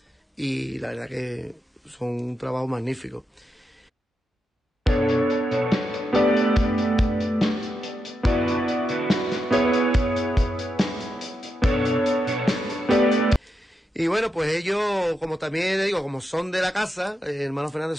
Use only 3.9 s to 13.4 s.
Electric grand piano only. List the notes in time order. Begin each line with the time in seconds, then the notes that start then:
4.86 B3 D4 A4 C#5
6.13 B3 G4 A4 D5
8.23 B3 E4 F#4 D5
9.51 B3 E4 G#4 C#5
11.62 B3 D4 A4 C#5
12.89 B3 G4 A4 D5